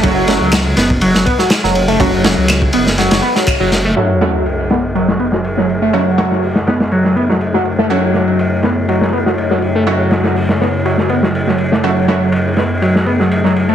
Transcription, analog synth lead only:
X:1
M:4/4
L:1/16
Q:"Swing 16ths" 1/4=122
K:F#m
V:1 name="Analog synth lead" clef=bass
F,4 z2 B, z F, F, B, F, z F, z A, | F,4 z2 B, z F, F, B, F, z F, z A, | F,4 z2 B, z F, F, B, F, z F, z A, | F,4 z2 B, z F, F, B, F, z F, z A, |
F,4 z2 B, z F, F, B, F, z F, z A, | F,4 z2 B, z F, F, B, F, z F, z A, | F,4 z2 B, z F, F, B, F, z F, z A, |]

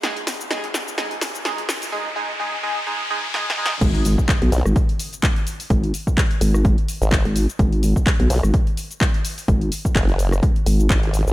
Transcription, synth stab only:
X:1
M:4/4
L:1/8
Q:"Swing 16ths" 1/4=127
K:G#m
V:1 name="Synth stab"
[G,DG] z [G,DG] z [G,DG] z [G,DG] z | [G,DG] [G,DG] [G,DG] [G,DG] [G,DG] [G,DG] [G,DG] [G,DG] | z8 | z8 |
z8 | z8 |]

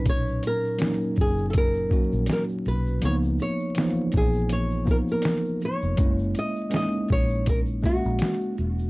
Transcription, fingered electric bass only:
X:1
M:4/4
L:1/16
Q:"Swing 16ths" 1/4=81
K:B
V:1 name="Fingered electric bass" clef=bass
B,,,2 z4 F,,,4- F,,, A,,, z2 B,,,2 | C,,2 z4 A,,,4- A,,, z4 ^E,,, | F,,,2 z4 A,,,4- A,,, A,,, z2 E,,,2 |]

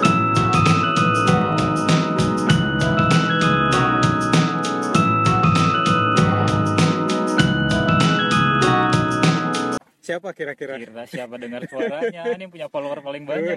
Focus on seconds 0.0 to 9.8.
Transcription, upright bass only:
X:1
M:4/4
L:1/16
Q:"Swing 16ths" 1/4=98
K:C#m
V:1 name="Upright bass" clef=bass
A,,,3 G,,, z2 A,,,2 G,,,4 z4 | C,,3 B,,, z2 C,,2 B,,,4 z4 | A,,,3 G,,, z2 A,,,2 G,,,4 z4 | C,,3 B,,, z2 C,,2 B,,,4 z4 |]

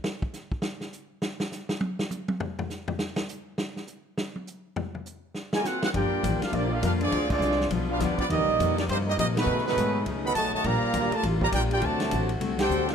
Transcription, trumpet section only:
X:1
M:4/4
L:1/8
Q:"Swing" 1/4=204
K:Gm
V:1 name="Trumpet section"
z8 | z8 | z8 | z8 |
z4 z [^E^Ad_a] [CE^A^f] [CEAf] | [FBdg]3 [DGBf] [B,FGd] [DGBf] [DGBf] [CF_Ad]- | [CF_Ad] [CFAd]3 z [DG=Bf] [=B,FGd] [B,FGd] | [B,Gde]3 [B,EGd] [B,EGc] [B,DGe] [B,DGe] [A,E^F=B]- |
[A,E^F=B] [A,^DFB]3 z [A^d^f=b] [F^cda] [Fcda] | [Gdfb]3 [FBda] z [Gdfb] [FBdg] [FBdg] | [^Fcda]3 z2 [DAcg]2 z |]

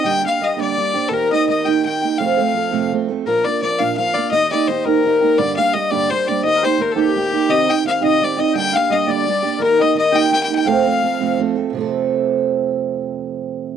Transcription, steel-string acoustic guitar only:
X:1
M:6/8
L:1/8
Q:3/8=114
K:Fmix
V:1 name="Steel-string acoustic guitar"
[D,G,B,DG] [B,DG] [G,B,DG] [D,G,B,DG] [G,B,G] [B,DG] | [E,B,EG] [B,EG] [E,B,EG] [E,B,EG] [E,B,EG] [B,EG] | [F,,C,F,A,CA] [F,A,CA] [F,A,CA] [F,,C,F,A,CA] [F,A,CA] [F,A,CA] | [B,,F,B,DF] [B,DF] [F,B,DF] [B,,F,B,DF] [F,B,DF] [B,D] |
[E,B,EG] [B,EG] [E,B,EG] [E,B,EG] [E,B,EG] [B,EG] | [G,,D,G,B,DG] [G,B,DG] [G,B,DG] [G,,D,G,B,DG] [G,B,] [G,B,DG] | [E,B,EG] [B,EG] [E,B,EG] [E,B,EG] [E,B,EG] [B,EG] | [C,E,CE] [CEG] [E,CEG] [C,E,CEG] [E,CE] [CEG] |
[D,G,B,DG] [B,DG] [G,B,DG] [D,G,B,DG] [G,B,DG] [B,DG] | [E,B,EG] [B,EG] [E,B,EG] [E,B,EG] [E,B,EG] [B,EG] | [F,,C,F,A,CA] [F,A,CA] [F,A,CA] [F,,C,F,A,CA] [F,A,CA] [F,A,CA] | [F,,C,F,A,CA]6- |
[F,,C,F,A,CA]6 |]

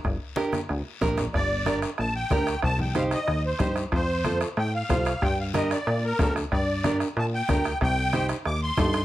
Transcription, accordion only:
X:1
M:4/4
L:1/8
Q:1/4=186
K:Gm
V:1 name="Accordion"
z8 | d3 z a g3 | a g f e2 c2 z | c3 z g f3 |
g f e d2 B2 z | d3 z a g3 | g3 z d' c'3 |]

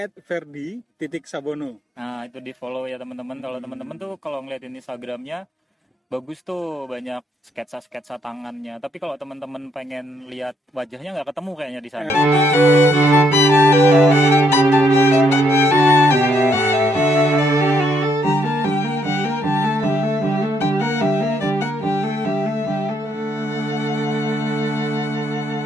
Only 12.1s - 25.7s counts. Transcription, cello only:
X:1
M:3/4
L:1/8
Q:1/4=148
K:D
V:1 name="Cello" clef=bass
D,2 D,2 D,2 | D,6 | C,6 | D,2 B,,2 A,,2 |
D,4- D, z | D,2 D,2 D,2 | D,2 D,2 D,2 | D,2 D,2 D,2 |
D,2 D,2 D,2 | D,6- | D,6 |]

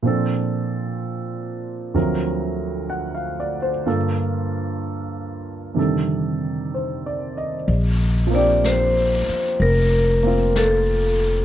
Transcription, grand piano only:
X:1
M:4/4
L:1/16
Q:"Swing" 1/4=63
K:Bb
V:1 name="Grand piano"
z12 ^f ^e d c | z12 (3c2 d2 e2- | e z12 z3 |]
V:2 name="Grand piano"
[B,,F,CDA]8 [D,,D,^E,^F,C^A]8 | [G,,D,B,FA]8 [F,,C,D,E,G,A]8 | z2 [F,B,CDG]8 [B,CF]6 |]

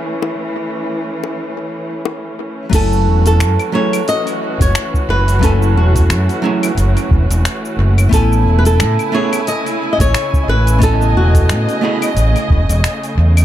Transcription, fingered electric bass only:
X:1
M:4/4
L:1/16
Q:"Swing 16ths" 1/4=89
K:F#dor
V:1 name="Fingered electric bass" clef=bass
z16 | F,,,2 E,,,2 F,, z6 F,,, z2 F,,,2- | F,,,2 E,,,2 F,, z3 F,,, z E,,, E,,, z2 F,,,2 | A,,,2 E,,,2 A,, z6 A,,, z2 A,,,2- |
A,,,2 E,,,2 A,, z3 A,,, z E,,, E,,, z2 E,,2 |]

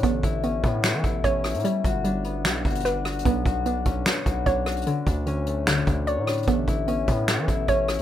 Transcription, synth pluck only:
X:1
M:4/4
L:1/8
Q:1/4=149
K:Amix
V:1 name="Synth pluck"
B,2 B,4 c2 | G,2 G,4 B2 | B,2 B,4 c2 | D,2 D,4 d2 |
B,2 B,4 c2 |]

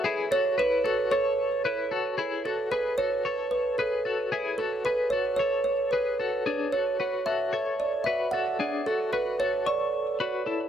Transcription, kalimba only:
X:1
M:4/4
L:1/16
Q:1/4=112
K:A
V:1 name="Kalimba"
z2 c2 B2 A2 c6 z2 | z2 A2 B2 c4 B2 A3 z | z2 A2 B2 c2 c2 c2 B3 z | z2 c4 e2 z2 d2 e2 f2 |
z2 A2 B2 c2 d4 z4 |]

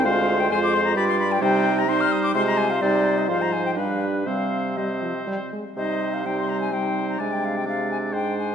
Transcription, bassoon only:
X:1
M:3/4
L:1/8
Q:1/4=128
K:Cm
V:1 name="Bassoon" clef=bass
D,,2 F,,2 G,,2 | C,3 z C,2 | C,2 A,,2 G,,2 | C,4- C, z |
C,6 | C,4 A,,2 |]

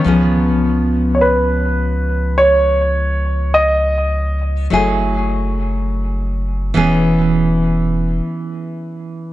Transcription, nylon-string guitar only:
X:1
M:4/4
L:1/8
Q:"Swing 16ths" 1/4=103
K:C#m
V:1 name="Nylon-string guitar"
[^E,B,CG]8- | [^E,B,CG]8 | [F,A,EG]6- [F,A,EG] [E,B,CG]- | [E,B,CG]8 |]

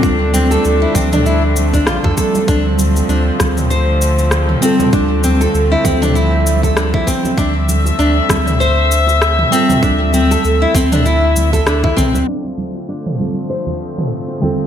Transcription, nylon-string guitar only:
X:1
M:4/4
L:1/16
Q:"Swing 16ths" 1/4=98
K:Dm
V:1 name="Nylon-string guitar"
D2 C A z E C D E z2 D F A A z | D z3 D z3 c4 z2 C2 | D2 C A z E C D E3 A D E C2 | D z3 D z3 c4 z2 C2 |
D2 C A z E C D E3 A D E C2 | D z3 D z3 c4 z2 C2 |]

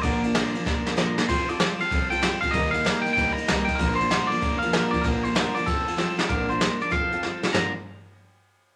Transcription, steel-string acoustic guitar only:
X:1
M:4/4
L:1/8
Q:"Swing" 1/4=192
K:Bb
V:1 name="Steel-string acoustic guitar"
[B,,D,F,B,DB] [F,B,DB] [B,,D,F,B,DB] [F,B,DB] [F,B,DB] [F,B,DB] [B,,D,F,B,DB] [F,B,DB] | [F,CFA] [CFA] [F,CFA] [CFA] [F,CFA] [CFA] [F,CFA] [CFA] | [E,G,B,EB] [B,EB] [E,G,B,EB] [B,EB] [G,B,EB] [B,EB] [E,G,B,EB] [B,EB] | [B,,D,F,B,DB] [F,B,DB] [B,,D,F,B,DB] [F,B,DB] [F,B,DB] [F,B,DB] [B,,D,F,B,DB] [F,B,DB] |
[B,,D,F,B,DB] [F,B,DB] [B,,D,F,B,DB] [F,B,DB] [F,CFA] [CFA] [F,CFA] [CFA] | [B,,D,F,B,DB] [F,B,DB] [F,B,DB] [F,B,DB] [F,CFA] [CFA] [F,CFA] [CFA] | [B,,D,F,B,DB] z6 z |]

